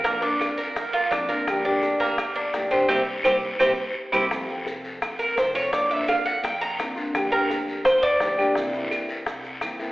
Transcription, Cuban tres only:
\new Staff \with { instrumentName = "Cuban tres" } { \time 4/4 \key f \major \tempo 4 = 169 bes8 d'4 bes'4 f'8 d'8 bes'8~ | bes'8 d'4 bes4 d'4 c''8 | <c' e' g'>8 r8 <c' e' g'>8 r8 <c' e' g'>8 r4 <c' e' g'>8 | r2 r8 bes'8 c''8 des''8 |
d''8 e''8 f''8 ges''8 g''8 bes''8 r4 | r8 bes'4. c''8 d''4. | r1 | }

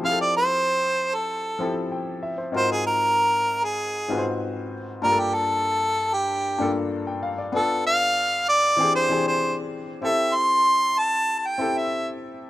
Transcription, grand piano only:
\new Staff \with { instrumentName = "Grand piano" } { \time 4/4 \key g \dorian \tempo 4 = 96 << { r2. g''8 e''16 c''16~ | c''16 r2. r8. | r2. r16 g''16 f''16 d''16~ | d''16 r2. r8. |
r1 | } \\ { <f c' e' g' aes' a'>4. r4 <f c' e' g' a'>4 r8 | <aes, c' ees' f' ges' bes'>4. r4 <aes, c' ees' f' ges' b' c''>4 r8 | <g, bes d' f' g' a'>4. r4 <g, bes d' f' a'>4 r8 | <b d' f' a'>4. r8 <e bis d' g' gis'>8 <e bis d' g' gis'>4 r8 |
<c' e' g' a'>4. r4 <c' e' g' a'>4 r8 | } >> }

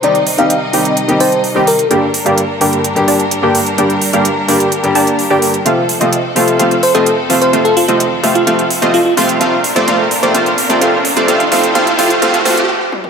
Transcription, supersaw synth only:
\new Staff \with { instrumentName = "Supersaw synth" } { \time 4/4 \key g \minor \tempo 4 = 128 <c' ees' g' ees'' g''>16 r8 <c' ees' g' ees'' f''>16 r8 <c' ees' g' ees'' g''>4 <c' ees' g' ees'' a''>8 r16 <c' ees' g' ees'' g''>16 r8 | <bes d' g' d'' g''>16 r8 <bes d' g' d'' f''>16 r8 <bes d' g' d'' g''>4 <bes d' g' d'' a''>8 r16 <bes d' g' d'' g''>16 r8 | <bes d' g' d'' g''>16 r8 <bes d' g' d'' f''>16 r8 <bes d' g' d'' g''>4 <bes d' g' d'' a''>8 r16 <bes d' g' d'' g''>16 r8 | <a c' f' c'' f''>16 r8 <a c' f' c'' ees''>16 r8 <a c' f' c'' f''>8 <a c' f' c'' f''>16 r8 <a c' f' c'' ees''>16 r8 <a c' f' c'' f''>8 |
<a c' f' c'' f''>16 r8 <a c' f' c'' ees''>16 r8 <a c' f' c'' f''>8 <a c' f' c'' f''>16 r8 <a c' f' c'' ees''>16 r8 <a c' f' c'' f''>8 | <a c' f' c'' f''>16 r8 <a c' f' c'' d''>16 <a c' f' c'' f''>16 r8 <a c' f' c'' d''>16 <a c' f' c'' f''>16 r8 <a c' f' c'' d''>16 <a c' f' c'' f''>16 r8 <a c' f' c'' d''>16 | <a c' f' c'' f''>16 r16 <a c' f' c'' f''>16 r16 <a c' f' c'' f''>16 r16 <a c' f' c'' f''>16 r16 <a c' f' c'' f''>16 r16 <a c' f' c'' f''>16 r4 r16 | }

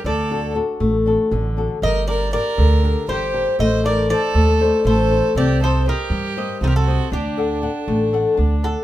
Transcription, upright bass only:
\new Staff \with { instrumentName = "Upright bass" } { \clef bass \time 7/8 \key d \phrygian \tempo 4 = 119 d,4. a,,4 a,,4 | g,,4. d,4 g,,4 | a,,4. ees,4 a,,4 | c,4. g,4 c,4 |
d,4. a,,4 d,4 | }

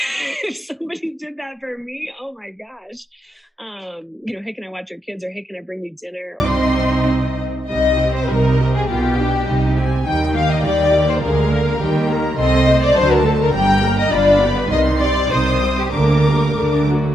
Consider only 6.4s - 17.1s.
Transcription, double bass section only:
\new Staff \with { instrumentName = "Double bass section" } { \clef bass \time 2/4 \key c \minor \tempo 4 = 102 c,4. r8 | c,4 c,4 | b,,4 c,4 | ees,4 ees,4 |
d,4 ees,4 | \key g \minor c,4 d,4 | g,,4 g,,4 | c,4 c,4 |
d,4 d,4 | }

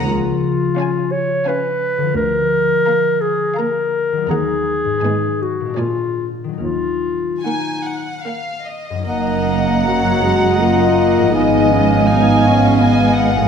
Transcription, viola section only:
\new Staff \with { instrumentName = "Viola section" } { \time 3/4 \key ees \minor \tempo 4 = 82 r4 des'4 des'4 | r4 bes4 bes4 | bes4 ces'4 bes4 | r4 bes4 bes4 |
bes4 ges8 aes8 bes8 bes8 | ces'4 ees'8 des'8 ces'4 | }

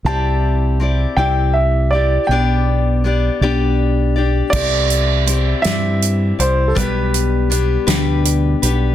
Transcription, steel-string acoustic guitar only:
\new Staff \with { instrumentName = "Steel-string acoustic guitar" } { \time 6/8 \key c \lydian \tempo 4. = 54 <c' e' g' d''>4 <c' e' g' d''>8 <c' e' g' d''>4 <e' g' d''>8 | <b d' g' d''>4 <b d' g' d''>8 <b d' g' d''>4 <d' g' d''>8 | <c' e' g' d''>4 <c' e' g' d''>8 <c' e' g' d''>4 <e' g' d''>8 | <b, g b d' g' b'>4 <b d' g' b'>8 <b, g b d' g' b'>4 <b d' g' b'>8 | }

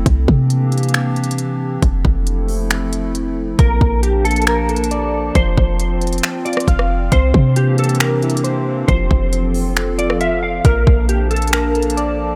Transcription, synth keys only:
\new Staff \with { instrumentName = "Synth keys" } { \time 4/4 \key bes \lydian \tempo 4 = 136 r1 | r1 | bes2~ bes8 a'8 d''4 | f2~ f8 f'8 f''4 |
c'2~ c'8 e'8 c''4 | f2~ f8 f'8 f''4 | bes2~ bes8 a'8 d''4 | }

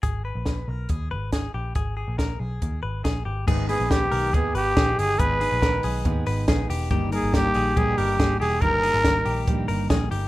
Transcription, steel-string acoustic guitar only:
\new Staff \with { instrumentName = "Steel-string acoustic guitar" } { \clef bass \time 4/4 \key gis \minor \tempo 4 = 140 r1 | r1 | <gis, dis gis b dis'>8 <gis b dis'>8 <dis gis b dis'>4 <gis, dis gis b dis'>4 <dis gis b dis'>4 | <gis, dis gis b dis'>8 <gis b dis'>8 <dis gis b dis'>4 <gis, dis gis b dis'>4 <dis gis b dis'>4 |
<g, dis g ais dis'>8 <g ais dis'>8 <dis g ais dis'>4 <g, dis g ais dis'>4 <dis g ais dis'>4 | <g, dis g ais dis'>8 <g ais dis'>8 <dis g ais dis'>4 <g, dis g ais dis'>4 <dis g ais dis'>8 <g ais dis'>8 | }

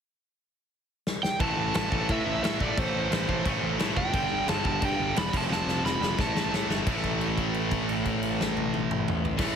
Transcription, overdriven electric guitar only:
\new Staff \with { instrumentName = "Overdriven electric guitar" } { \time 4/4 \key a \minor \tempo 4 = 176 r2. r8 g''8 | a''4 a''4 e''4 e''8 d''8 | c''2 r4. g''8~ | g''4 a''8 a''8 g''4 b''8 a''8 |
a''4 b''4 a''4 r4 | r1 | r1 | }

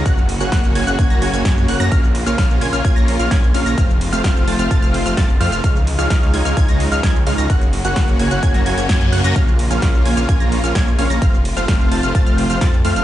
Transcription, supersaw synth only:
\new Staff \with { instrumentName = "Supersaw synth" } { \time 4/4 \key bes \minor \tempo 4 = 129 <bes des' ges' des'' ges''>16 r8 <bes des' ges' des'' ges''>16 <bes des' ges' des'' ges''>8 <bes des' ges' des'' aes''>16 <bes des' ges' des'' ges''>16 <bes des' ges' des'' aes''>16 <bes des' ges' des'' bes''>16 <bes des' ges' des'' aes''>16 <bes des' ges' des'' aes''>16 <bes des' ges' des'' aes''>8 <bes des' ges' des'' ges''>16 <bes des' ges' des'' bes''>16 | <bes des' f' des'' f''>16 r8 <bes des' f' des'' f''>16 <bes des' f' des'' f''>8 <bes des' f' des'' aes''>16 <bes des' f' des'' f''>16 <bes des' f' des'' aes''>16 <bes des' f' des'' bes''>8 <bes des' f' des'' f''>16 <bes des' f' des'' aes''>16 r16 <bes des' f' des'' f''>16 <bes des' f' des'' bes''>16 | <a c' f' c'' f''>16 r8 <a c' f' c'' f''>16 <a c' f' c'' f''>8 <a c' f' c'' a''>16 <a c' f' c'' f''>16 <a c' f' c'' a''>16 <a c' f' c'' f''>8 <a c' f' c'' f''>16 <a c' f' c'' a''>16 r16 <a c' f' c'' f''>16 <a c' f' c'' f''>16 | <aes ees' f' des'' f''>16 r8 <aes ees' f' des'' f''>16 <aes ees' f' des'' f''>8 <aes ees' f' des'' aes''>16 <aes ees' f' des'' f''>16 <aes ees' f' des'' aes''>16 <aes ees' f' des'' bes''>8 <aes ees' f' des'' f''>16 <aes ees' f' des'' aes''>16 r16 <aes ees' f' des'' f''>16 <aes ees' f' des'' bes''>16 |
<bes des' ges' des'' ges''>16 r8 <bes des' ges' des'' ges''>16 <bes des' ges' des'' ges''>8 <bes des' ges' des'' aes''>16 <bes des' ges' des'' ges''>16 <bes des' ges' des'' aes''>16 <bes des' ges' des'' bes''>16 <bes des' ges' des'' aes''>16 <bes des' ges' des'' aes''>16 <bes des' ges' des'' aes''>8 <bes des' ges' des'' ges''>16 <bes des' ges' des'' bes''>16 | <bes des' f' des'' f''>16 r8 <bes des' f' des'' f''>16 <bes des' f' des'' f''>8 <bes des' f' des'' aes''>16 <bes des' f' des'' f''>16 <bes des' f' des'' aes''>16 <bes des' f' des'' bes''>8 <bes des' f' des'' f''>16 <bes des' f' des'' aes''>16 r16 <bes des' f' des'' f''>16 <bes des' f' des'' bes''>16 | <a c' f' c'' f''>16 r8 <a c' f' c'' f''>16 <a c' f' c'' f''>8 <a c' f' c'' a''>16 <a c' f' c'' f''>16 <a c' f' c'' a''>16 <a c' f' c'' f''>8 <a c' f' c'' f''>16 <a c' f' c'' a''>16 r16 <a c' f' c'' f''>16 <a c' f' c'' f''>16 | }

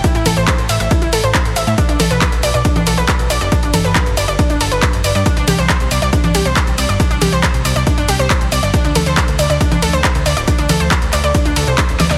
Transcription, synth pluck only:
\new Staff \with { instrumentName = "Synth pluck" } { \time 4/4 \key c \lydian \tempo 4 = 138 e'16 e'16 a'16 c''16 c''16 r16 e''16 e''16 e'16 e'16 a'16 c''16 c''16 r16 e''16 e''16 | d'16 d'16 a'16 b'16 b'16 r16 d''16 d''16 d'16 d'16 a'16 b'16 b'16 r16 d''16 d''16 | d'16 d'16 a'16 b'16 b'16 r16 d''16 d''16 d'16 d'16 a'16 b'16 r8 d''16 d''16 | d'16 d'16 g'16 c''16 c''16 r16 d''16 d''16 d'16 d'16 g'16 c''16 c''16 r16 d''16 d''16 |
d'16 d'16 g'16 c''16 c''16 r16 d''16 d''16 d'16 d'16 g'16 c''16 c''16 r16 d''16 d''16 | d'16 d'16 a'16 c''16 c''16 r16 d''16 d''16 d'16 d'16 a'16 c''16 r8 d''16 d''16 | d'16 d'16 a'16 c''16 c''16 r16 d''16 d''16 d'16 d'16 a'16 c''16 c''16 r16 d''16 d''16 | }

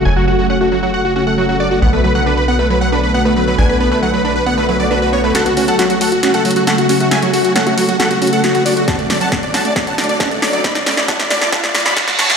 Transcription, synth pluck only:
\new Staff \with { instrumentName = "Synth pluck" } { \time 4/4 \key fis \minor \tempo 4 = 136 fis16 fis16 fis'16 r16 cis'16 a16 fis16 fis16 fis'16 r16 cis'16 a16 fis16 fis16 fis'16 r16 | b16 a16 fis16 fis16 d'16 r16 b16 a16 fis16 fis16 d'16 r16 b16 a16 fis16 fis16 | d'16 r16 b16 a16 fis16 fis16 d'16 r16 b16 a16 fis16 fis16 d'16 r16 b16 a16 | fis'16 r16 cis'16 a16 fis16 fis16 fis'16 r16 cis'16 a16 fis16 fis16 fis'16 r16 cis'16 a16 |
fis16 fis16 fis'16 r16 cis'16 a16 fis16 fis16 fis'16 r16 cis'16 a16 fis16 fis16 fis'16 r16 | cis'16 a16 fis16 fis16 d'16 r16 cis'16 a16 fis16 fis16 d'16 r16 cis'16 a16 fis16 fis16 | d'16 r16 cis'16 a16 fis16 fis16 d'16 r16 cis'16 a16 fis16 fis16 d'16 r16 cis'16 a16 | }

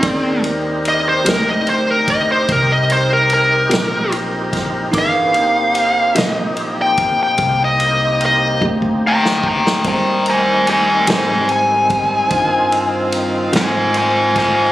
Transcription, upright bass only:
\new Staff \with { instrumentName = "Upright bass" } { \clef bass \time 12/8 \key c \minor \tempo 4. = 49 ees,4. d,4. c,4. bes,,4. | g,,4. bes,,4. c,4. d,4. | ees,4. aes,4. g,4. aes,4. | }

